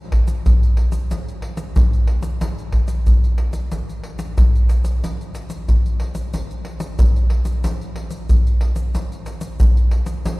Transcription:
0.12 pandeiro, surdo
0.27 pandeiro, shaker
0.46 pandeiro, shaker, surdo
0.63 pandeiro, shaker
0.77 pandeiro
0.92 pandeiro, shaker
1.11 pandeiro, shaker, surdo
1.28 pandeiro, shaker
1.42 pandeiro
1.57 pandeiro, shaker
1.76 pandeiro, shaker, surdo
1.93 pandeiro, shaker
2.07 pandeiro
2.23 pandeiro, shaker
2.41 pandeiro, shaker, surdo
2.58 pandeiro, shaker
2.72 pandeiro, surdo
2.88 pandeiro, shaker
3.07 pandeiro, shaker, surdo
3.24 pandeiro, shaker
3.38 pandeiro
3.53 pandeiro, shaker
3.72 pandeiro, shaker, surdo
3.89 pandeiro, shaker
4.04 pandeiro
4.19 pandeiro, shaker
4.38 pandeiro, shaker, surdo
4.55 pandeiro, shaker
4.69 pandeiro, shaker
4.84 pandeiro, shaker
5.04 pandeiro, shaker, surdo
5.21 pandeiro, shaker
5.35 pandeiro, shaker
5.50 pandeiro, shaker
5.68 pandeiro, shaker, surdo
5.86 pandeiro, shaker
6.00 pandeiro
6.15 pandeiro, shaker
6.34 pandeiro, shaker, surdo
6.51 pandeiro, shaker
6.65 pandeiro
6.80 pandeiro, shaker
6.99 pandeiro, shaker, surdo
7.16 pandeiro, shaker
7.30 pandeiro
7.45 pandeiro, shaker
7.64 pandeiro, shaker, surdo
7.81 pandeiro, shaker
7.96 pandeiro
8.11 pandeiro, shaker
8.29 pandeiro, shaker, surdo
8.47 pandeiro, shaker
8.61 pandeiro
8.76 pandeiro, shaker
8.95 pandeiro, shaker, surdo
9.12 pandeiro, shaker
9.26 pandeiro, shaker
9.41 pandeiro, shaker
9.60 pandeiro, shaker, surdo
9.77 pandeiro, shaker
9.91 pandeiro
10.06 pandeiro, shaker
10.25 pandeiro, shaker, surdo

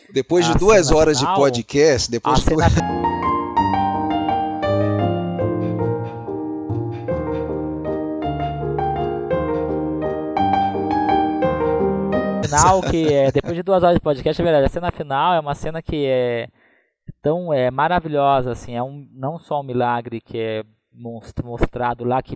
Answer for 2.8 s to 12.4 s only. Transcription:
Already playing: F2 G#5
2.89 A#3 D4 F4
3.04 A#5
3.22 A#3 D4 F4 C6
3.57 G2 A#5
3.73 G5
3.94 A#3 D#4
4.10 F5
4.29 A#3 D#4 G5
4.63 G#2 D5
4.80 D#5
4.99 F3 C4 F4 F5
5.39 A2 F3 D#4 F4 C5
5.79 A#2 A#4
6.27 A#3 D#4 G4
6.69 A#2 A#3 D4 F4
7.08 D#2 C5
7.27 A#4
7.48 A#3 D#4 G4
7.85 A#3 D#4 G4 D#5
8.22 D2 F5
8.40 F5
8.61 A#3 F4 G#4
8.78 G5
8.96 A#3 F4 G#4 F5
9.31 D#2 C5
9.48 A#4
9.68 A#3 D#4 G4
10.02 A#3 D#4 G4 D#5
10.37 G2 G5
10.53 G5
10.74 A#3 D#4 G4
10.91 G#5
11.09 A#3 D#4 G4 G5
11.42 D#2 C5
11.60 A#4
11.79 G3 C4 G4
12.12 G3 C4 G4 D#5

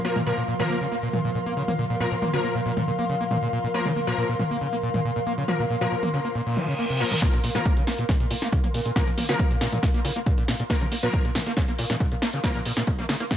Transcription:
Already playing: A#2 F3 A#4 F5 C6
0.05 F3 A#3 A#4
0.16 A#2, mid tom
0.26 A#2 F3 A#3 A#4
0.38 A#2
0.48 A#2
0.59 A#2 F3 A#3 A#4, mid tom
0.70 A#3
0.81 C#3
0.92 A#3
1.03 A#2
1.13 A#2, mid tom
1.25 A#2
1.35 A#2
1.46 A#3
1.57 C#3
1.68 A#3, mid tom
1.79 A#2
1.90 A#2
2.00 A#2 F3 A#3 A#4
2.12 A#2
2.22 A#3, mid tom
2.33 C#3 F3 A#3 A#4
2.44 A#3
2.55 A#2
2.66 A#2
2.77 A#2, mid tom
2.88 A#2
2.99 A#3
3.09 C#3
3.21 A#3
3.31 A#2, mid tom
3.42 A#2
3.53 A#2
3.64 A#2
3.74 F3 A#3 A#4
3.86 C#3, mid tom
3.96 A#3
4.07 A#2 F3 A#3 A#4
4.18 A#2
4.29 A#2
4.40 A#2, mid tom
4.51 A#3
4.61 C#3
4.73 A#3
4.83 A#2
4.94 A#2, mid tom
5.05 A#2
5.16 A#2
5.27 A#3
5.38 C#3
5.48 F3 A#3 A#4, mid tom
5.60 A#2
5.70 A#2
5.81 A#2 F3 A#3 A#4
5.92 A#2
6.03 A#3, mid tom
6.13 C#3
6.25 A#3
6.35 A#2, reverse cymbal
6.47 A#2
6.57 F3, mid tom
6.68 C#3
6.79 A#3
6.90 C3
7.00 G#2 F3 A#3 A#4
7.12 A#2, mid tom
7.22 A#2 F3 A#3 A#4, kick, snare, closed hi-hat
7.33 A#1 A#2, closed hi-hat
7.44 A#1 A#2, open hi-hat
7.55 A#1 A#2 F3 A#3 A#4, snare, mid tom
7.65 A#3, kick, closed hi-hat
7.77 A#1 C#3, closed hi-hat
7.87 A#1 A#3, snare, open hi-hat
7.98 C2 A#2, closed hi-hat
8.09 A#2, kick, snare, closed hi-hat, mid tom
8.20 A#1 A#2, closed hi-hat
8.31 A#2, open hi-hat
8.42 C2 A#3, snare
8.52 C#3, kick, closed hi-hat
8.64 A#1 A#3, closed hi-hat, mid tom
8.74 A#1 A#2, open hi-hat
8.85 A#1 A#2, closed hi-hat
8.96 A#2 F3 A#3 A#4, kick, snare, closed hi-hat
9.07 A#1 A#2, closed hi-hat
9.18 A#1 A#3, open hi-hat, mid tom
9.29 A#1 C#3 F3 A#3 A#4, snare, closed hi-hat
9.39 A#3, kick, closed hi-hat
9.51 A#1 A#2, closed hi-hat
9.61 A#1 A#2, snare, open hi-hat
9.72 C2 A#2, closed hi-hat, mid tom
9.83 A#2, kick, snare, closed hi-hat
9.94 A#1 A#3, closed hi-hat
10.05 A#2 C#3, open hi-hat
10.16 C2 A#3, closed hi-hat
10.26 A#2, kick, closed hi-hat, mid tom
10.38 A#1 A#2, closed hi-hat
10.48 A#1 A#2, snare, open hi-hat
10.59 A#1 A#2, closed hi-hat
10.70 F3 A#3 A#4, kick, snare, closed hi-hat
10.81 A#1 C#3, closed hi-hat, mid tom
10.92 A#1 A#3, open hi-hat
11.03 A#1 A#2 F3 A#3 A#4, closed hi-hat
11.13 A#2, kick, closed hi-hat
11.25 A#1 A#2, closed hi-hat
11.35 A#1 A#2, snare, open hi-hat, mid tom
11.46 C2 A#3, closed hi-hat
11.57 C#3, kick, snare, closed hi-hat
11.68 A#1 A#3, closed hi-hat
11.79 A#2, open hi-hat
11.90 C2 A#2, snare, mid tom
12.00 A#2, kick, closed hi-hat
12.12 A#1 A#2, closed hi-hat
12.22 A#1 A#3, snare, open hi-hat
12.33 A#1 C#3, closed hi-hat
12.44 F3 A#3 A#4, kick, snare, closed hi-hat, mid tom
12.55 A#1 A#2, closed hi-hat
12.65 A#1 A#2, open hi-hat
12.77 A#1 A#2, snare
12.87 A#2, kick, closed hi-hat
12.99 A#1 A#3, closed hi-hat, mid tom
13.09 A#1 C#3, snare, open hi-hat
13.20 C2 A#3, closed hi-hat
13.31 A#2, kick, snare, closed hi-hat

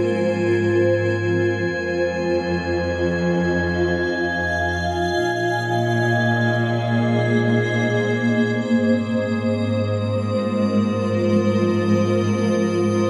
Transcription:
Already playing: G#2 G#3 F4 A#4 C5 G#5
1.74 F2
1.91 D#5
3.07 F5
3.32 G#5
5.21 A#2 A#3
5.77 G#4
6.63 C5
8.70 G#2 G#3 D#6
9.17 A#4
9.38 F4

